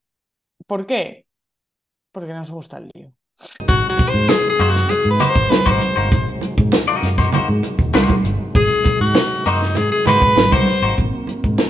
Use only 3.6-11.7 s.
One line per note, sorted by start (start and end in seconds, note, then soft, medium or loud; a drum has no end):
3.60 10.94 C3 medium
3.60 10.94 D#3 medium
3.60 10.94 F#3 medium
3.60 10.94 G#3 medium
3.68 3.81 G#1 loud
3.68 3.87 F#4 loud
3.68 kick loud
3.68 closed hi-hat medium
3.68 muted conga soft
3.89 4.11 F#4 medium
3.97 muted fingered electric bass stroke soft
3.97 kick medium
3.97 closed hi-hat medium
3.97 muted conga soft
4.09 4.30 C5 loud
4.14 4.26 G#2 loud
4.29 4.49 G#4 loud
4.29 snare loud
4.29 closed hi-hat medium
4.29 high conga medium
4.49 4.70 G#4 medium
4.59 4.84 F#2 medium
4.59 4.74 A#3 medium
4.59 4.74 D#4 medium
4.59 4.75 F#4 medium
4.59 4.75 C5 medium
4.59 closed hi-hat medium
4.69 4.91 F#4 medium
4.76 snare soft
4.89 5.10 G#4 loud
4.89 muted fingered electric bass stroke soft
4.89 closed hi-hat loud
4.89 muted conga medium
5.05 5.17 G#2 loud
5.10 5.31 B4 medium
5.20 5.35 A#3 medium
5.20 5.35 D#4 medium
5.20 5.35 F#4 medium
5.20 5.35 C5 loud
5.20 closed hi-hat loud
5.20 muted conga medium
5.20 low conga medium
5.30 5.52 C5 loud
5.35 5.48 G#1 medium
5.35 kick medium
5.50 5.73 B4 loud
5.50 snare loud
5.50 closed hi-hat medium
5.50 high conga medium
5.66 5.79 G#1 medium
5.66 5.81 A#3 medium
5.66 5.81 D#4 medium
5.66 5.81 F#4 medium
5.66 5.80 C5 medium
5.66 kick medium
5.66 high conga medium
5.71 6.32 C5 medium
5.81 closed hi-hat medium
5.81 high conga medium
5.96 6.11 G1 medium
5.96 6.08 A#3 medium
5.96 6.08 D#4 medium
5.96 6.08 F#4 medium
5.96 6.07 C5 medium
6.11 6.24 G#1 loud
6.11 kick loud
6.11 closed hi-hat medium
6.11 muted conga soft
6.41 muted fingered electric bass stroke soft
6.41 closed hi-hat medium
6.41 muted conga soft
6.57 6.70 G#2 loud
6.57 kick loud
6.72 snare loud
6.72 closed hi-hat medium
6.72 high conga medium
6.88 7.08 A#3 medium
6.88 7.08 D#4 medium
6.88 7.08 F#4 medium
6.88 7.08 D#5 medium
7.03 7.27 F#2 medium
7.03 snare soft
7.03 closed hi-hat medium
7.18 7.30 A#3 medium
7.18 7.30 D#4 medium
7.18 7.29 F#4 medium
7.18 7.29 C5 medium
7.18 kick medium
7.18 snare soft
7.33 7.47 A#3 medium
7.33 7.48 D#4 medium
7.33 7.48 F#4 medium
7.33 7.48 C5 loud
7.33 muted fingered electric bass stroke soft
7.33 closed hi-hat medium
7.33 muted conga medium
7.33 low conga medium
7.49 7.61 G#2 loud
7.63 closed hi-hat medium
7.63 muted conga medium
7.79 7.91 D#2 medium
7.79 kick medium
7.94 8.06 C2 loud
7.94 8.14 A#3 medium
7.94 8.14 D#4 medium
7.94 8.14 F#4 loud
7.94 8.14 C5 loud
7.94 snare loud
7.94 closed hi-hat medium
7.94 high conga medium
8.08 kick medium
8.08 high conga loud
8.24 8.36 G1 loud
8.24 closed hi-hat medium
8.24 high conga medium
8.55 8.67 G#1 loud
8.55 8.98 G#4 loud
8.55 kick loud
8.55 closed hi-hat medium
8.55 muted conga soft
8.84 muted fingered electric bass stroke soft
8.84 kick loud
8.84 closed hi-hat medium
8.84 muted conga medium
9.00 9.13 G#2 loud
9.00 9.43 F#4 medium
9.15 snare loud
9.15 closed hi-hat medium
9.15 high conga medium
9.45 9.77 F#2 medium
9.45 9.60 A#3 medium
9.45 9.78 D#4 medium
9.45 9.60 D#4 medium
9.45 9.61 F#4 medium
9.45 9.61 C5 medium
9.45 closed hi-hat medium
9.62 snare soft
9.75 9.89 G#2 loud
9.75 9.91 G#4 medium
9.75 closed hi-hat loud
9.75 muted conga medium
9.92 10.06 G#4 loud
10.05 10.19 G#2 medium
10.05 10.21 A#3 medium
10.05 10.22 D#4 medium
10.05 10.22 F#4 loud
10.05 10.55 B4 loud
10.05 10.22 C5 loud
10.05 closed hi-hat medium
10.05 muted conga medium
10.05 low conga medium
10.22 10.34 G#2 medium
10.22 kick medium
10.36 10.49 G#1 loud
10.36 snare loud
10.36 closed hi-hat medium
10.36 high conga medium
10.51 10.64 C2 medium
10.51 10.67 A#3 medium
10.51 10.67 D#4 medium
10.51 10.67 F#4 medium
10.51 10.66 C5 medium
10.51 10.98 C5 loud
10.51 kick medium
10.51 high conga medium
10.67 open hi-hat medium
10.67 high conga medium
10.82 10.94 G#1 medium
10.82 10.95 A#3 medium
10.82 10.94 D#4 medium
10.82 10.94 F#4 medium
10.82 10.94 C5 medium
10.97 11.10 G#1 loud
10.97 11.69 D#3 medium
10.97 11.69 F#3 soft
10.97 11.69 A#3 medium
10.97 11.69 C4 medium
10.97 kick loud
10.97 closed hi-hat medium
10.97 muted conga soft
11.27 muted fingered electric bass stroke soft
11.27 closed hi-hat medium
11.27 muted conga soft
11.44 11.56 G#2 medium
11.44 kick medium
11.58 snare loud
11.58 closed hi-hat medium
11.58 high conga medium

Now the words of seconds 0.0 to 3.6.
¿por qué? Porque nos gusta el lío.